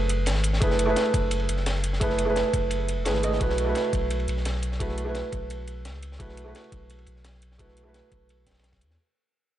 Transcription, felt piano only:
Already playing: A3 E4 G#4 B4
0.61 A3 E4 G#4 B4
0.86 A3 E4 G#4
0.90 B4
2.00 A3 E4 G#4 B4
2.25 A3 E4 G#4
2.30 B4
3.05 A3 E4 G#4 B4
3.22 A3 E4 G#4 D#5
3.40 A3 E4 F#4 B4
3.65 A3 E4 F#4
3.69 B4
4.79 A3 E4 F#4 B4
5.04 A3 E4 F#4
5.09 B4
6.19 A3 E4 F#4 B4
6.44 A3 E4 F#4
6.49 B4
7.58 A3 E4 F#4 B4
7.83 A3 E4 F#4
7.88 B4

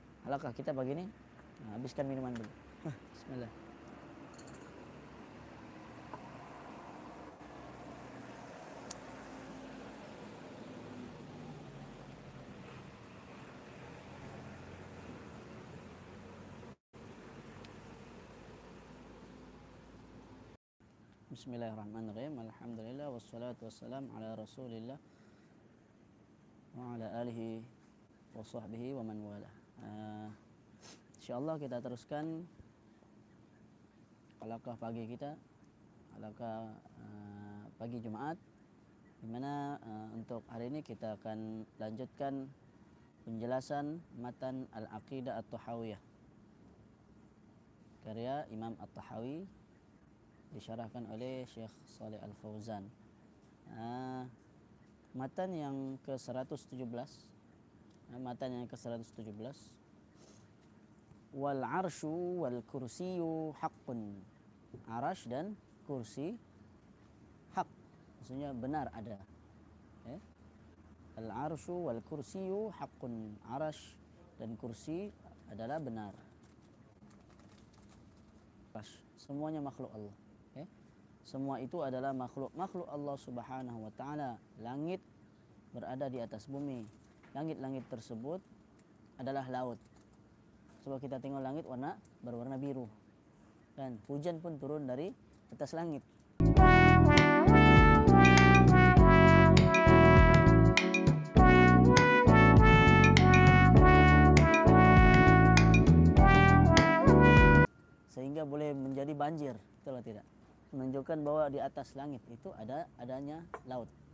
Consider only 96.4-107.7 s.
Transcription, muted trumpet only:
96.58 F#4
97.06 D4
97.48 A4
98.08 G4
98.69 F#4
98.99 E4
99.58 E4
101.39 F#4
101.86 B4
102.29 A4
102.59 A4
103.19 F#4
103.78 F#4
104.38 E4
104.68 F#4
106.20 G4
106.67 E4
107.03 C#5
107.10 B4

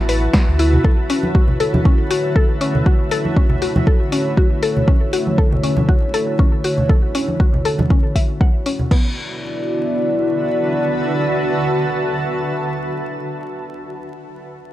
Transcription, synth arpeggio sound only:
0.09 B4
0.34 B3
0.59 E4
0.84 A4
1.10 C#4
1.35 F#4
1.60 A4
1.85 C#4
2.11 F#4
2.36 A4
2.61 C#4
2.86 F#4
3.11 A4
3.37 C#4
3.62 F#4
3.87 A4
4.12 C#4
4.37 F#4
4.63 A4
4.88 C#4
5.13 F#4
5.38 A4
5.63 C#4
5.89 F#4
6.14 A4
6.39 C#4
6.64 F#4
6.90 A4
7.15 C#4
7.40 F#4
7.65 A4
7.90 C#4
8.16 E5
8.41 F#5
8.66 C#4
8.91 B3

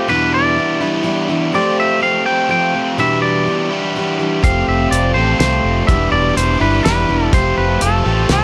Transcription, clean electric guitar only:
0.09 B4
0.34 D5
1.55 D5
1.80 E5
2.03 F5
2.26 G5
2.51 G5
3.00 E5
3.22 D5
4.44 F5
4.69 E5
4.91 D5
5.14 C5
5.39 C5
5.87 E5
6.12 D5
6.37 C5
6.61 B4
6.85 B4
7.34 C5
7.58 B4
7.82 A4
8.33 A4

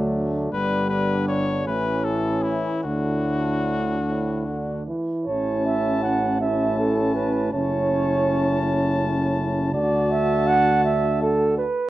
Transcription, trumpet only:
0.53 B4
0.89 B4
1.28 C#5
1.67 B4
2.04 A4
2.43 E4
2.84 F#4
5.27 A5
6.41 A5
7.53 A5
9.74 A5

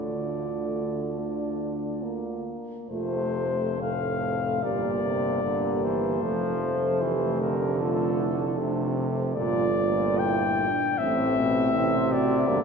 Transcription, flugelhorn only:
Already playing: D5
2.89 C5
3.81 F5
4.63 D5
5.84 C5
7.41 A#4
7.80 A4
9.35 D5
10.19 G5
10.98 E5
12.12 D5

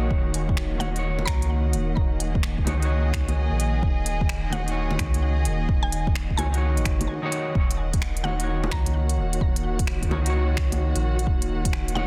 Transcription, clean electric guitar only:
Already playing: D#3 D#4 F#4 C#5
0.78 D#3 D#4 F#4
0.82 C#5
0.91 D#3 D#4
0.96 F#4 C#5
2.64 D#3 D#4 F#4 C#5
2.77 D#3 D#4
2.82 F#4 C#5
4.50 D#3 D#4 F#4 C#5
4.63 D#3 D#4
4.69 F#4 C#5
6.36 D#3 D#4 F#4 C#5
6.50 D#3 D#4
6.55 F#4 C#5
7.22 D#3 D#4 F#4 C#5
8.23 D#3 D#4 F#4
8.27 C#5
8.36 D#3 D#4
8.41 F#4 C#5
10.09 D#3 D#4 F#4 C#5
10.22 D#3 D#4
10.27 F#4 C#5
11.95 D#3 D#4 F#4
11.99 C#5

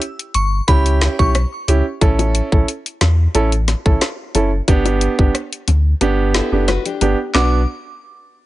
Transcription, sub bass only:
0.35 G1
0.68 C#2
1.19 B1
1.68 C#2
2.01 A1
2.52 A1
3.01 E2
3.35 A1
3.86 A1
4.35 F#1
4.68 G1
5.19 G1
5.68 D2
6.01 G1
6.52 F#1
7.01 G1
7.34 B1

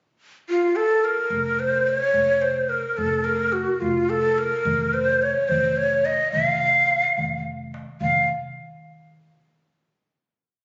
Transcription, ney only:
0.50 F4
0.76 A4
1.04 A#4
1.60 C5
1.88 C#5
2.42 C5
2.69 A#4
2.97 A4
3.24 A#4
3.52 F#4
3.81 F4
4.10 A4
4.38 A#4
4.94 C5
5.22 C#5
5.48 C5
5.77 C#5
6.05 D#5
6.32 F5
8.01 F5

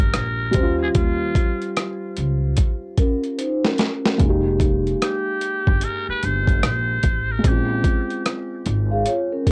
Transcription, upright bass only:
Already playing: G1
0.15 A#1
0.55 D#2
0.95 D#2
2.18 C#2
4.20 F1
5.68 G1
6.09 muted upright bass stroke
6.23 G1
6.64 A#1
7.04 A1
7.45 A#1
8.66 G#1

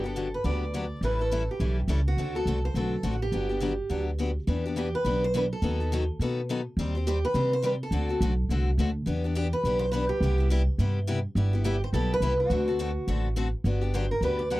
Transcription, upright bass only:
Already playing: G1
0.44 D2
1.01 A1
1.60 B1
1.88 C#2
2.17 D2
2.46 C2
2.74 B1
3.03 A1
3.32 G1
3.90 D2
4.47 E2
5.05 B1
5.62 D#2
6.19 B2
6.77 D#2
7.34 C3
7.91 D2
8.20 B1
8.49 C2
8.78 D2
9.06 E2
9.64 B1
10.21 C2
10.78 G2
11.35 G1
11.93 B1
12.20 C2
12.50 D2
13.07 A1
13.64 G1
14.21 D2

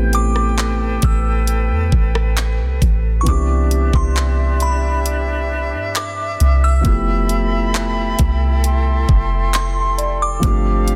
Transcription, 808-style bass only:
Already playing: A1
1.03 A1
1.70 E2
1.93 A1
2.60 C2
2.82 A1
3.27 C2
3.94 C2
5.73 G2
6.41 C2
6.85 F1
8.20 C2
9.09 F1
10.43 G1

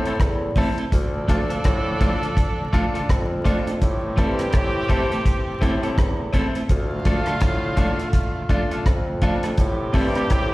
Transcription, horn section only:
Already playing: E3 C4 A4
0.92 F3 D4 A4
3.82 E3 C4 G4
6.70 D3 A3 F4
9.58 E3 C4 G4

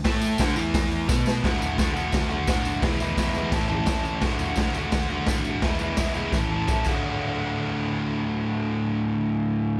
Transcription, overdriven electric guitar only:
0.05 A2 A3
0.40 D2 D3
0.56 E2 E3
1.08 B2 B3
1.43 D2 A2 D3 A3 F#4
1.60 D3 A3 F#4
1.77 A2 D3 A3 F#4
1.94 D3 A3 F#4
2.29 D3 A3 F#4
2.47 D2 A2 D3 A3 F#4
2.82 E2 B2 E3 G#3 B3 E4
3.00 E3 G#3 B3 E4
3.17 E3 G#3 B3 E4
3.33 E3 G#3 B3 E4
3.51 A2 E3 A3 C#4 E4 A4
3.69 A3 C#4 E4 A4
3.86 A2 E3 A3 C#4 E4 A4
4.21 D2 A2 D3 A3 F#4
4.39 D3 A3 F#4
4.57 A2 D3 A3 F#4
4.75 D3 A3 F#4
5.10 D3 A3 F#4
5.27 D2 A2 D3 A3 F#4
5.63 E2 B2 E3 G#3 B3 E4
5.80 E3 G#3 B3 E4
5.98 E3 G#3 B3 E4
6.14 E3 G#3 B3 E4
6.33 A2 E3 A3 C#4 E4 A4
6.50 A3 C#4 E4 A4
6.69 A2 E3 A3 C#4 E4 A4
6.85 D2 A2 D3 A3
6.89 F#4

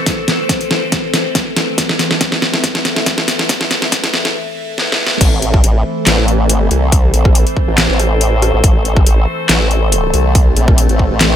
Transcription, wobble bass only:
5.21 A1
5.64 A1
6.07 A1
6.51 G#1
6.71 C2
7.14 A#1
7.68 A1
7.89 A1
8.54 A1
8.64 A1
9.06 A1
9.49 A1
10.14 C2
10.57 A#1
10.89 A1
11.11 A1

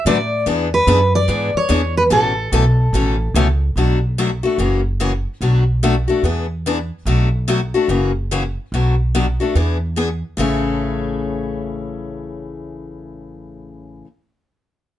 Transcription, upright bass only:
0.05 A2
0.46 E2
0.87 F#2
1.28 G#2
1.55 muted upright bass stroke
1.69 E2
2.11 A1
2.52 B1
2.93 A1
3.34 C#2
3.76 B1
4.58 F#1
5.41 B1
6.23 E2
7.05 B1
7.88 F#1
8.72 B1
9.55 E2
10.37 A1

